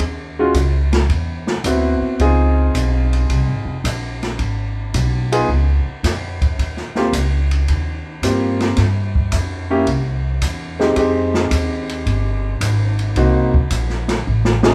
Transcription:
0.00 D#2, kick, ride
0.39 G#3 C#4 F4 F#4
0.54 C#2, kick, hi-hat pedal, ride
0.93 snare, ride
1.09 E2, kick, ride
1.47 snare
1.64 D2 B3 C4 E4 F#4, kick, hi-hat pedal, ride
2.01 muted upright bass stroke
2.19 C#2 C4 D#4 F4 G#4, kick, ride
2.74 B1, kick, hi-hat pedal, ride
3.13 ride
3.30 C2, kick, ride
3.48 G#1
3.65 F1
3.84 A#1, kick, hi-hat pedal, ride
4.23 snare, ride
4.39 G#1, kick, ride
4.94 B1, kick, hi-hat pedal, ride
5.32 B3 D#4 F4 G#4, ride
5.48 C#2, kick
5.86 muted upright bass stroke
6.03 F2, kick, snare, hi-hat pedal, ride
6.42 kick, ride
6.59 D#2, kick, ride
6.77 snare
6.95 A#3 C4 F4 G4, snare
7.13 C#2, kick, hi-hat pedal, ride
7.51 ride
7.68 D#2, kick, ride
8.22 G2 A#3 C4 F4 G4, kick, hi-hat pedal, ride
8.60 snare, ride
8.76 G2, kick, snare, ride
9.15 kick
9.32 F2, kick, hi-hat pedal, ride
9.70 A#3 C#4 E4 G4
9.87 C2, kick, ride
10.42 E2, kick, hi-hat pedal, ride
10.79 G#3 C4 D#4 G4, snare
10.96 F2 G#3 C4 D#4 G4, kick, ride
11.34 snare
11.51 D#2, kick, hi-hat pedal, ride
11.89 ride
12.06 G1, kick, ride
12.61 G#1, kick, hi-hat pedal, ride
12.99 ride
13.16 C2 A#3 C4 D#4 F#4, kick, ride
13.54 kick
13.70 A#1, kick, hi-hat pedal, ride
13.90 snare
14.08 snare, ride
14.27 A1
14.45 snare
14.63 A3 C#4 D#4 G#4, snare

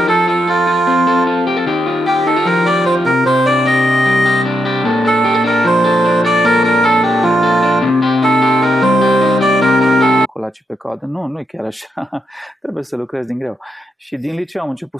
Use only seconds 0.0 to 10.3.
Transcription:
Already playing: D#4
0.07 F3 A4
0.27 F4 A4
0.47 F4 A4
0.67 F4
0.87 C4
1.07 A4
1.27 F4
1.47 G4
1.57 A4
1.66 D#3 G4
1.86 F4
2.06 G4
2.27 D#4 A4
2.36 F4
2.45 F3 A#4
2.66 G4 D5
2.86 F4 C5
3.05 C3 A#4
3.26 C3 G4 C5
3.46 D4 D5
3.65 G4 D#5
4.05 G3
4.26 G4
4.45 D4
4.65 G4
4.85 A#2 A4
5.05 D4 A4
5.24 G4
5.35 A4
5.44 D4 A#4
5.64 F3 C5
5.84 A4
6.04 D4
6.25 A4 D5
6.44 A#2 A4 A#4
6.64 D4 A#4
6.84 A4
7.03 D4 G4
7.23 F3 F4
7.43 A4
7.63 D4
7.82 C3
8.02 C3 G4
8.22 D#4 A4
8.42 G4
8.62 D#4 A#4
8.82 G3 C5
9.01 G4
9.21 D#4
9.41 G4 D5
9.61 C3 G4 A#4
9.81 D#4 A#4
10.01 G4 A4
10.20 D#4

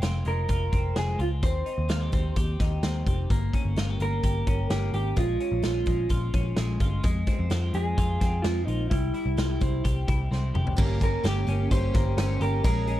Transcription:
Already playing: G#3 C4
0.02 F1 F4, snare, closed hi-hat
0.25 F1 G#3 A#4, closed hi-hat
0.49 F1 F4, kick, closed hi-hat
0.73 F1 C4, kick, closed hi-hat
0.96 F1 G#3 G#4, snare, closed hi-hat
1.19 C#2 F4, closed hi-hat
1.43 D#2 C4 C5, kick, closed hi-hat
1.66 D#4, closed hi-hat
1.78 D#2
1.89 D#2 F4, snare, closed hi-hat
2.01 G4
2.12 D#2 C4, kick, closed hi-hat
2.36 D#2 G4, kick, closed hi-hat
2.60 D#2 D#4, kick, snare, closed hi-hat
2.83 D#2 C4, snare, closed hi-hat
3.06 F1 G4, kick, closed hi-hat
3.30 G1 A#3, kick, closed hi-hat
3.53 C#4, kick, closed hi-hat
3.65 G1
3.76 G1 F4, snare, closed hi-hat
3.89 G4
3.99 G1 A#3 A#4, closed hi-hat
4.23 G1 G4, kick, closed hi-hat
4.47 G1 C#4, kick, closed hi-hat
4.70 G1 A#3 G4, snare, closed hi-hat
4.93 G#1 G4, closed hi-hat
5.16 A#1 G#3 F4, kick, closed hi-hat
5.40 C#4, closed hi-hat
5.52 A#1
5.62 A#1 F4, snare, closed hi-hat
5.86 A#1 G#3, kick, closed hi-hat
6.09 A#1 F4, kick, closed hi-hat
6.33 A#1 C#4, kick, closed hi-hat
6.57 A#1 G#3, snare, closed hi-hat
6.80 G1 F4, kick, closed hi-hat
7.03 F2 G#3, kick, closed hi-hat
7.27 C4, kick, closed hi-hat
7.39 F2
7.50 F2 F4, snare, closed hi-hat
7.74 F2 G#3 G#4, closed hi-hat
7.98 F2 F4, kick, closed hi-hat
8.21 F2 C4, kick, snare, closed hi-hat
8.42 F2 G#3 F4, snare, closed hi-hat
8.65 A#1 D#4 F4, closed hi-hat
8.90 C2 G3 E4, kick, closed hi-hat
9.14 E4, closed hi-hat
9.26 C2
9.37 C2 F4, snare, closed hi-hat
9.50 G4
9.61 C2 C4, kick, closed hi-hat
9.84 C2 G4, kick, closed hi-hat
10.08 C2 E4, kick, closed hi-hat
10.31 C2 C4, snare
10.54 F1 G4, mid tom
10.67 floor tom
10.76 G1 G3 A#3 C#4 G4, kick, crash
10.99 A#3 C#4 G4, kick, closed hi-hat
11.03 A#4
11.23 G1 G3 A#3 C#4 G4, snare, closed hi-hat
11.47 G1 A#3 C#4 G4, closed hi-hat
11.71 G1 G3 A#3 C#4 G4 C5, kick, closed hi-hat
11.94 G1 A#3 C#4 G4, kick, snare, closed hi-hat
12.17 G1 G3 A#3 C#4 G4, snare, closed hi-hat
12.41 G1 A#3 C#4 G4 A#4, closed hi-hat
12.64 A#1 A#2 F3 G#3 C#4 G#4 A#4, kick, closed hi-hat
12.87 G#3 C#4 G#4, closed hi-hat

